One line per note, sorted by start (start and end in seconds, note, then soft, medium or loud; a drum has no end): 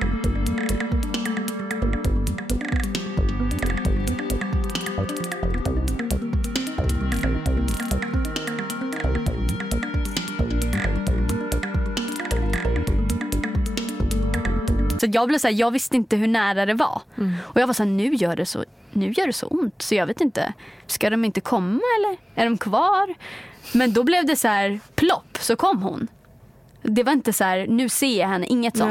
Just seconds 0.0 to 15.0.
0.00 0.15 F1 medium
0.00 2.01 G3 medium
0.00 0.11 G3 medium
0.00 2.01 A#3 medium
0.00 2.01 A4 medium
0.00 percussion blips medium
0.13 0.24 A3 medium
0.24 0.48 G1 loud
0.24 0.34 A#3 loud
0.24 kick loud
0.24 closed hi-hat medium
0.36 0.41 D4 medium
0.47 0.54 G2 medium
0.47 0.56 A#3 medium
0.47 closed hi-hat medium
0.47 cabasa medium
0.58 0.68 A3 medium
0.58 percussion blips medium
0.61 percussion blips soft
0.63 percussion blips soft
0.66 closed hi-hat loud
0.66 percussion blips soft
0.69 0.76 G1 medium
0.69 0.79 G3 medium
0.69 percussion blips soft
0.72 percussion blips soft
0.75 percussion blips soft
0.78 percussion blips soft
0.80 0.90 A3 medium
0.80 percussion blips medium
0.92 1.02 A#3 loud
0.92 kick loud
1.03 1.13 D4 medium
1.03 closed hi-hat medium
1.14 1.24 A#3 medium
1.14 snare loud
1.26 1.35 A3 loud
1.26 closed hi-hat medium
1.26 percussion blips medium
1.37 1.48 G3 medium
1.37 percussion blips medium
1.48 1.54 A3 medium
1.48 closed hi-hat loud
1.60 1.69 G3 medium
1.71 1.81 A3 medium
1.71 closed hi-hat medium
1.71 percussion blips medium
1.82 1.96 G1 loud
1.82 1.92 A#3 loud
1.93 1.99 D4 medium
1.93 percussion blips soft
2.05 2.29 G1 loud
2.05 5.62 F3 medium
2.05 5.62 B3 medium
2.05 2.14 B3 medium
2.05 5.62 G4 medium
2.05 kick loud
2.05 closed hi-hat medium
2.16 2.26 G3 medium
2.27 2.34 G2 medium
2.27 2.37 F3 medium
2.27 closed hi-hat medium
2.27 cabasa medium
2.38 2.48 G3 medium
2.38 percussion blips soft
2.50 2.57 G1 medium
2.50 2.59 B3 loud
2.50 closed hi-hat loud
2.61 2.71 D4 medium
2.61 percussion blips soft
2.65 percussion blips soft
2.68 percussion blips soft
2.72 2.82 B3 medium
2.72 kick loud
2.72 percussion blips medium
2.76 percussion blips medium
2.80 2.93 G3 loud
2.80 closed hi-hat medium
2.80 cabasa medium
2.80 percussion blips medium
2.95 3.06 F3 medium
2.95 snare loud
3.06 3.12 G3 medium
3.17 3.53 G1 loud
3.17 3.27 F3 medium
3.17 kick loud
3.29 3.39 G3 medium
3.40 3.50 B3 loud
3.51 3.58 G2 medium
3.51 3.57 D4 medium
3.51 closed hi-hat soft
3.59 3.76 F1 medium
3.59 3.72 B3 medium
3.59 closed hi-hat soft
3.59 percussion blips medium
3.66 closed hi-hat soft
3.66 percussion blips medium
3.74 3.83 G3 medium
3.74 percussion blips soft
3.85 4.09 G1 loud
3.85 3.95 F3 medium
3.85 kick loud
3.85 closed hi-hat medium
3.96 4.06 G3 medium
4.08 4.15 G2 loud
4.08 4.17 B3 loud
4.08 closed hi-hat medium
4.08 cabasa medium
4.19 4.29 D4 medium
4.19 percussion blips medium
4.30 4.37 G1 medium
4.30 4.40 B3 medium
4.30 closed hi-hat medium
4.41 4.51 G3 loud
4.41 percussion blips medium
4.53 4.63 F3 medium
4.53 kick loud
4.64 4.70 G3 medium
4.64 closed hi-hat soft
4.70 closed hi-hat soft
4.75 4.85 F3 medium
4.75 snare loud
4.75 closed hi-hat soft
4.81 closed hi-hat soft
4.86 4.97 G3 medium
4.86 closed hi-hat medium
4.86 percussion blips medium
4.98 5.05 G2 loud
4.98 5.09 F3 medium
5.09 5.15 D4 loud
5.09 closed hi-hat soft
5.17 5.31 F3 medium
5.17 closed hi-hat medium
5.24 closed hi-hat medium
5.32 5.42 F4 medium
5.32 closed hi-hat medium
5.32 percussion blips medium
5.43 5.56 F1 loud
5.43 5.53 F3 medium
5.54 5.61 D1 medium
5.54 5.64 B3 medium
5.54 percussion blips soft
5.65 5.89 C2 loud
5.65 9.23 D#3 medium
5.65 5.75 C4 loud
5.65 9.23 C4 medium
5.65 12.83 A#4 medium
5.65 kick loud
5.65 closed hi-hat soft
5.77 5.86 D#4 medium
5.88 5.95 G1 loud
5.88 5.98 C4 medium
5.88 closed hi-hat medium
5.88 cabasa medium
5.99 6.09 A#3 loud
5.99 percussion blips medium
6.11 6.18 C2 medium
6.11 6.21 G3 medium
6.11 closed hi-hat medium
6.22 6.28 A#3 medium
6.33 6.43 G3 medium
6.33 kick loud
6.44 6.55 A#3 medium
6.44 closed hi-hat medium
6.44 cabasa medium
6.56 6.65 C4 loud
6.56 snare loud
6.67 6.73 D#4 medium
6.67 closed hi-hat medium
6.78 7.14 C2 loud
6.78 6.89 D#4 medium
6.78 kick loud
6.84 kick medium
6.89 6.99 A#3 medium
6.89 kick medium
6.89 closed hi-hat medium
6.95 kick medium
7.01 7.11 G3 medium
7.12 7.19 G1 loud
7.12 7.22 A#3 medium
7.12 closed hi-hat soft
7.12 percussion blips medium
7.14 closed hi-hat soft
7.17 closed hi-hat soft
7.19 closed hi-hat soft
7.23 7.37 A#1 medium
7.23 7.33 C4 loud
7.23 percussion blips medium
7.35 7.44 D#4 medium
7.46 7.70 C2 loud
7.46 7.56 C4 medium
7.46 kick loud
7.46 closed hi-hat medium
7.57 7.67 A#3 loud
7.68 7.75 G1 loud
7.68 7.79 G3 medium
7.68 closed hi-hat medium
7.68 cabasa medium
7.71 closed hi-hat medium
7.74 closed hi-hat soft
7.77 7.86 A#3 medium
7.77 closed hi-hat soft
7.80 closed hi-hat soft
7.80 percussion blips medium
7.83 closed hi-hat soft
7.85 closed hi-hat soft
7.88 7.98 C2 medium
7.88 8.01 G3 medium
7.88 closed hi-hat soft
7.91 closed hi-hat medium
8.02 8.13 A#3 medium
8.02 percussion blips medium
8.14 8.23 C4 loud
8.14 kick loud
8.25 8.31 D#4 medium
8.25 closed hi-hat medium
8.36 8.47 D#4 medium
8.36 snare loud
8.47 8.57 A#3 medium
8.47 closed hi-hat medium
8.47 percussion blips medium
8.59 8.68 G3 medium
8.59 percussion blips medium
8.70 8.80 A#3 medium
8.70 closed hi-hat medium
8.81 8.91 C4 loud
8.93 9.02 D#4 medium
8.93 closed hi-hat medium
8.93 percussion blips soft
8.96 percussion blips soft
9.00 9.18 C2 loud
9.00 9.14 C4 medium
9.00 percussion blips medium
9.15 9.25 A#3 loud
9.15 percussion blips soft
9.26 9.50 A#1 loud
9.26 9.37 F3 medium
9.26 14.99 G3 medium
9.26 12.84 D4 medium
9.26 kick loud
9.26 closed hi-hat medium
9.38 9.43 G3 medium
9.49 9.56 A#2 loud
9.49 9.59 F3 medium
9.49 closed hi-hat medium
9.49 cabasa medium
9.60 9.71 G3 medium
9.60 percussion blips medium
9.71 9.78 A#1 medium
9.71 9.81 A#3 loud
9.71 closed hi-hat medium
9.83 9.89 D4 medium
9.83 percussion blips medium
9.94 10.05 D4 medium
9.94 kick loud
10.05 10.15 G3 medium
10.05 closed hi-hat medium
10.05 cabasa medium
10.08 cabasa soft
10.11 cabasa soft
10.14 10.26 F3 medium
10.14 snare loud
10.14 cabasa soft
10.28 10.38 G3 medium
10.28 closed hi-hat medium
10.39 10.75 A#1 loud
10.39 10.49 A#3 loud
10.39 kick loud
10.51 10.60 D4 medium
10.62 10.71 A#3 medium
10.62 closed hi-hat medium
10.73 10.80 A#2 medium
10.73 10.83 G3 loud
10.73 closed hi-hat soft
10.73 percussion blips soft
10.75 percussion blips soft
10.78 percussion blips medium
10.80 percussion blips medium
10.82 percussion blips medium
10.84 10.98 G1 medium
10.84 10.95 F3 medium
10.84 percussion blips medium
10.96 11.01 G3 medium
11.07 11.31 A#1 loud
11.07 11.17 F3 medium
11.07 kick loud
11.07 closed hi-hat medium
11.18 11.29 G3 medium
11.29 11.36 A#2 loud
11.29 11.39 A#3 loud
11.29 closed hi-hat medium
11.29 percussion blips medium
11.29 cabasa medium
11.41 11.47 D4 medium
11.52 11.59 A#1 medium
11.52 11.63 D4 medium
11.52 closed hi-hat loud
11.63 11.73 G3 medium
11.63 percussion blips medium
11.75 11.84 F3 medium
11.75 kick loud
11.86 11.95 G3 medium
11.97 12.07 A#3 loud
11.97 snare loud
12.08 12.18 D4 medium
12.08 closed hi-hat soft
12.12 closed hi-hat soft
12.16 12.29 F4 loud
12.16 closed hi-hat medium
12.16 percussion blips medium
12.25 percussion blips medium
12.31 12.44 A#1 loud
12.31 12.41 A#4 loud
12.31 closed hi-hat medium
12.31 percussion blips soft
12.37 percussion blips soft
12.42 12.56 G1 medium
12.42 12.52 F4 medium
12.53 12.64 F3 medium
12.53 closed hi-hat medium
12.53 percussion blips medium
12.56 percussion blips medium
12.58 percussion blips medium
12.60 percussion blips soft
12.62 12.78 A#1 medium
12.62 12.71 A#4 loud
12.62 percussion blips soft
12.76 12.83 F2 loud
12.76 12.87 D4 medium
12.76 percussion blips soft
12.87 13.11 G1 loud
12.87 12.97 G3 medium
12.87 14.99 A#3 medium
12.87 14.99 A4 medium
12.87 kick loud
12.87 closed hi-hat medium
12.99 13.09 A3 medium
13.10 13.17 G2 loud
13.10 13.20 A#3 loud
13.10 closed hi-hat medium
13.10 cabasa medium
13.21 13.27 D4 medium
13.21 percussion blips medium
13.32 13.39 G1 medium
13.32 13.43 D4 medium
13.32 closed hi-hat loud
13.44 13.53 A3 medium
13.44 percussion blips medium
13.55 13.65 G3 medium
13.55 kick loud
13.66 13.76 A3 medium
13.66 closed hi-hat medium
13.66 cabasa medium
13.77 13.87 A#3 loud
13.77 snare loud
13.89 13.98 D4 medium
13.89 closed hi-hat medium
14.00 14.36 G1 loud
14.00 14.10 A#3 medium
14.00 kick loud
14.11 14.21 A3 loud
14.11 closed hi-hat loud
14.22 14.33 G3 medium
14.34 14.41 G2 medium
14.34 14.44 A#3 loud
14.34 closed hi-hat medium
14.34 percussion blips medium
14.45 14.59 F1 medium
14.45 14.55 G3 medium
14.45 percussion blips medium
14.56 14.67 A3 medium
14.68 14.92 G1 loud
14.68 14.77 A#3 loud
14.68 kick loud
14.68 closed hi-hat medium
14.79 14.85 D4 medium
14.90 14.97 G2 loud
14.90 14.99 D4 medium
14.90 closed hi-hat medium
14.90 cabasa medium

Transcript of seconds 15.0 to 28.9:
Så jag blev så här, jag visste inte hur nära det var. Och jag var så här, nu gör det så, nu gör det så ont. Så jag vet inte, ska de inte komma eller? Är de kvar? Men då blev det så här, plopp, så kom hon. Det var inte så här, nu ser jag henne, inget sånt.